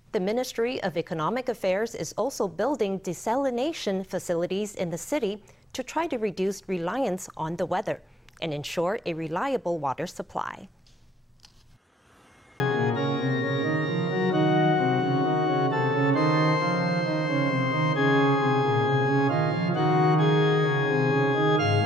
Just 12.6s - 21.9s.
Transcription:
12.60 12.89 G#4 medium
12.74 12.93 A#2 medium
12.96 13.15 C#3 medium
12.96 14.29 A#4 loud
13.19 13.38 C3 medium
13.42 13.61 C#3 medium
13.64 13.84 D#3 medium
13.88 14.07 F3 medium
14.11 14.30 F#3 medium
14.33 14.71 D#3 medium
14.33 15.66 F#4 loud
14.79 14.98 C3 medium
15.01 15.21 C#3 medium
15.25 15.44 D#3 medium
15.48 15.67 C#3 medium
15.72 15.90 C3 medium
15.72 16.09 A4 medium
15.94 16.13 C#3 medium
16.15 16.53 D#3 medium
16.15 17.92 C5 loud
16.62 16.99 F3 medium
17.06 17.25 D#3 medium
17.29 17.48 C#3 medium
17.50 17.69 C3 medium
17.72 17.92 D#3 medium
17.95 18.34 C#3 medium
17.95 19.27 G#4 loud
18.42 18.60 C3 medium
18.64 18.83 A#2 medium
18.86 19.05 C3 medium
19.08 19.27 C#3 medium
19.29 19.49 D#3 medium
19.29 19.68 F4 loud
19.53 19.72 F3 medium
19.76 20.63 D#3 medium
19.76 20.14 F#4 loud
20.19 21.55 G#4 loud
20.65 20.85 C#3 medium
20.90 21.10 C3 medium
21.11 21.32 C#3 medium
21.35 21.56 D#3 medium
21.58 21.79 G#2 medium
21.58 21.85 F5 loud
21.82 21.85 A#2 medium

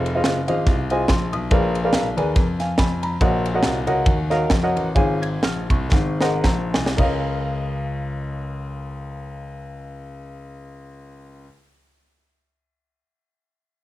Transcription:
0.00 0.18 F1 loud
0.06 ride bell medium
0.15 0.37 F4 medium
0.15 0.37 G#4 medium
0.15 0.37 C5 medium
0.15 0.37 D#5 medium
0.15 0.37 F5 medium
0.24 0.48 F#1 loud
0.24 snare loud
0.24 ride bell medium
0.48 0.64 G#1 medium
0.48 0.76 F4 medium
0.48 0.75 G#4 medium
0.48 0.76 C5 medium
0.48 0.76 D#5 medium
0.48 0.76 F5 loud
0.48 ride bell medium
0.66 1.03 C2 loud
0.66 kick loud
0.66 snare soft
0.66 ride bell medium
0.90 1.10 F4 medium
0.90 1.10 G#4 medium
0.90 1.10 C5 medium
0.90 1.10 D#5 medium
0.90 1.11 G#5 loud
0.90 ride bell medium
1.08 1.30 A#1 medium
1.08 1.31 C6 medium
1.08 kick medium
1.08 snare loud
1.08 ride bell medium
1.33 1.49 B1 medium
1.33 1.73 D#6 medium
1.33 ride bell medium
1.51 1.87 A#1 loud
1.51 2.13 A#2 medium
1.51 1.75 G#4 medium
1.51 1.76 A#4 medium
1.51 1.76 B4 medium
1.51 1.76 D5 medium
1.51 1.76 F5 loud
1.51 kick loud
1.51 ride bell medium
1.75 ride bell medium
1.84 2.06 G#4 medium
1.84 2.06 A#4 medium
1.84 2.06 B4 medium
1.84 2.06 D5 medium
1.84 2.07 F5 loud
1.93 2.18 B1 medium
1.93 snare loud
1.93 ride bell medium
2.17 2.33 D#2 loud
2.17 2.45 G#4 medium
2.17 2.45 A#4 medium
2.17 2.45 B4 medium
2.17 2.45 D5 medium
2.17 2.45 G#5 medium
2.17 ride bell medium
2.36 2.72 F2 loud
2.36 kick loud
2.36 snare soft
2.36 ride bell medium
2.60 2.77 F5 medium
2.60 2.77 G#5 medium
2.60 snare soft
2.60 ride bell medium
2.78 3.15 F2 loud
2.78 3.00 G#5 medium
2.78 3.01 B5 medium
2.78 kick loud
2.78 snare loud
2.78 ride bell medium
3.03 3.43 A#5 medium
3.03 3.20 B5 medium
3.03 ride bell medium
3.21 3.57 A#1 loud
3.21 3.84 A#2 medium
3.21 3.45 F#4 medium
3.21 3.45 A#4 medium
3.21 3.45 C#5 medium
3.21 3.46 D#5 medium
3.21 3.45 F#5 loud
3.21 kick loud
3.21 ride bell medium
3.46 ride bell medium
3.54 3.76 F#4 medium
3.54 3.76 A#4 medium
3.54 3.76 C#5 medium
3.54 3.77 D#5 medium
3.54 3.77 F#5 loud
3.63 3.84 C2 loud
3.63 snare loud
3.63 ride bell medium
3.87 4.04 C#2 medium
3.87 4.15 F#4 medium
3.87 4.15 A#4 medium
3.87 4.15 C#5 medium
3.87 4.16 D#5 medium
3.87 4.16 F#5 loud
3.87 ride bell medium
4.06 4.44 D#2 loud
4.06 kick loud
4.06 ride bell medium
4.30 4.51 F#4 medium
4.30 4.51 A#4 medium
4.30 4.51 C#5 medium
4.30 4.51 D#5 medium
4.30 4.51 F5 loud
4.30 snare soft
4.30 ride bell medium
4.50 4.72 F2 loud
4.50 kick loud
4.50 snare loud
4.50 ride bell medium
4.63 4.86 F#4 medium
4.63 4.86 A#4 medium
4.63 4.87 C#5 medium
4.63 4.87 D#5 medium
4.63 4.87 F#5 loud
4.76 4.93 A1 medium
4.76 ride bell medium
4.95 5.36 G#1 loud
4.95 5.66 G#2 medium
4.95 5.22 F4 medium
4.95 5.22 G#4 medium
4.95 5.23 C#5 medium
4.95 5.23 F5 medium
4.95 5.23 G#5 loud
4.95 kick loud
4.95 ride bell medium
5.22 5.42 G#6 medium
5.22 ride bell medium
5.43 5.66 A#1 medium
5.43 5.69 F6 medium
5.43 snare loud
5.43 ride bell medium
5.70 5.92 C2 medium
5.70 6.18 C#6 medium
5.70 kick loud
5.70 ride bell medium
5.92 6.44 G#1 loud
5.92 6.70 G#2 medium
5.92 kick loud
5.92 snare medium
6.20 6.44 G#4 medium
6.20 6.45 A#4 medium
6.20 6.45 C5 medium
6.20 6.45 D#5 medium
6.20 6.45 F#5 loud
6.20 snare medium
6.44 6.74 A#1 loud
6.44 6.73 A#5 medium
6.44 kick medium
6.44 snare loud
6.73 6.95 C2 medium
6.73 7.27 G#5 medium
6.73 snare loud
6.86 snare loud
6.97 11.45 C#2 loud
6.97 11.45 C#2 medium
6.97 11.43 A#4 medium
6.97 11.44 C#5 medium
6.97 11.45 D#5 medium
6.97 kick loud
6.97 crash medium
7.01 11.47 F5 loud

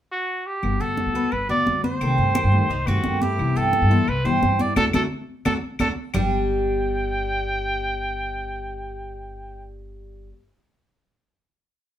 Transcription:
0.12 0.48 F#4 medium
0.46 0.82 G4 medium
0.62 0.80 G1 medium
0.62 0.97 G3 medium
0.62 0.97 B3 medium
0.62 0.98 F#4 medium
0.62 high conga soft
0.62 claves medium
0.80 1.05 D2 medium
0.80 1.14 F#4 medium
0.80 1.34 A4 medium
0.80 high conga soft
0.97 1.14 G3 soft
0.97 1.14 B3 soft
0.97 1.13 F#4 medium
0.97 high conga medium
1.06 1.23 D2 medium
1.14 1.32 B3 medium
1.14 1.31 F#4 medium
1.14 1.48 B4 medium
1.32 1.49 G1 medium
1.32 1.49 B4 medium
1.32 muted steel-string acoustic guitar stroke medium
1.32 high conga soft
1.32 claves medium
1.49 1.66 D2 medium
1.49 1.67 B3 medium
1.49 1.66 F#4 medium
1.49 1.83 F#4 medium
1.49 1.82 D5 loud
1.49 high conga soft
1.67 2.00 D2 medium
1.67 2.00 G3 soft
1.67 2.01 B3 soft
1.67 high conga medium
1.84 2.89 C5 medium
1.84 2.01 C5 medium
1.84 high conga medium
2.01 2.17 C2 loud
2.01 2.35 C3 medium
2.01 2.34 D#3 medium
2.01 2.35 A3 medium
2.01 2.34 C4 medium
2.01 2.35 C4 medium
2.01 2.36 G4 medium
2.01 high conga soft
2.01 claves medium
2.18 2.43 G2 medium
2.18 high conga soft
2.35 2.52 D#3 soft
2.35 2.52 A3 soft
2.35 2.52 C4 soft
2.35 2.69 G4 medium
2.35 2.51 G4 medium
2.35 high conga medium
2.35 claves medium
2.44 2.60 G2 loud
2.52 2.69 D#3 medium
2.52 2.69 A3 medium
2.52 2.69 C4 medium
2.52 2.69 G4 medium
2.52 high conga soft
2.69 2.86 C2 medium
2.69 2.87 D#4 medium
2.69 muted steel-string acoustic guitar stroke medium
2.69 high conga soft
2.86 3.03 G2 medium
2.86 3.02 D#3 medium
2.86 3.03 A3 medium
2.86 3.03 C4 medium
2.86 3.21 C4 medium
2.86 3.23 F#4 medium
2.86 3.03 G4 medium
2.86 high conga soft
2.86 claves medium
3.03 3.37 G2 medium
3.03 3.37 D#3 soft
3.03 3.38 A3 soft
3.03 3.38 C4 soft
3.03 3.38 G4 soft
3.03 high conga medium
3.21 3.55 E4 medium
3.21 3.58 G4 medium
3.21 high conga medium
3.38 3.55 C2 medium
3.38 3.72 C3 medium
3.38 3.72 E3 medium
3.38 3.73 G3 medium
3.38 3.73 B3 medium
3.38 3.73 E4 medium
3.38 high conga soft
3.38 claves medium
3.56 3.80 G2 medium
3.56 3.90 G4 medium
3.56 4.10 A4 medium
3.56 high conga soft
3.73 3.90 E3 soft
3.73 3.90 G3 medium
3.73 3.90 B3 soft
3.73 3.89 E4 soft
3.73 high conga medium
3.82 3.98 G2 loud
3.90 4.06 E3 medium
3.90 4.07 G3 medium
3.90 4.07 B3 medium
3.90 4.07 E4 medium
3.90 4.24 C5 medium
4.08 4.24 C2 medium
4.08 4.27 B4 medium
4.08 muted steel-string acoustic guitar stroke medium
4.08 high conga soft
4.08 claves medium
4.24 4.41 G2 medium
4.24 4.40 E3 medium
4.24 4.41 G3 medium
4.24 4.41 B3 medium
4.24 4.41 E4 medium
4.24 4.58 G4 medium
4.24 4.63 C5 medium
4.24 high conga soft
4.42 4.75 G2 medium
4.42 4.75 E3 soft
4.42 4.76 B3 medium
4.42 high conga medium
4.59 4.76 D5 medium
4.59 high conga medium
4.76 4.89 D2 medium
4.76 4.87 F#3 medium
4.76 4.87 A3 loud
4.76 4.87 D4 medium
4.76 4.88 F#4 medium
4.76 4.85 A4 loud
4.76 4.87 A4 medium
4.76 high conga medium
4.76 claves medium
4.93 5.06 D2 medium
4.93 5.05 F#3 medium
4.93 5.05 A3 loud
4.93 5.04 D4 medium
4.93 5.05 D4 medium
4.93 5.05 F#4 medium
4.93 5.05 A4 medium
4.93 5.02 A4 medium
4.93 high conga medium
4.93 claves medium
5.45 5.58 D2 medium
5.45 5.57 F#3 medium
5.45 5.56 A3 medium
5.45 5.56 D4 loud
5.45 5.56 D4 medium
5.45 5.56 F#4 medium
5.45 5.54 A4 medium
5.45 5.56 A4 medium
5.45 high conga medium
5.45 claves medium
5.79 5.92 D2 medium
5.79 5.91 F#3 medium
5.79 5.91 A3 medium
5.79 5.91 D4 medium
5.79 5.91 F#4 medium
5.79 5.88 A4 medium
5.79 5.91 A4 medium
5.79 high conga medium
5.79 claves medium
6.14 10.29 G1 medium
6.14 10.29 G3 medium
6.14 10.33 G3 medium
6.14 10.35 B3 medium
6.14 10.29 D4 medium
6.14 10.30 G4 medium
6.14 9.67 G5 medium
6.14 low conga medium
6.14 claves medium

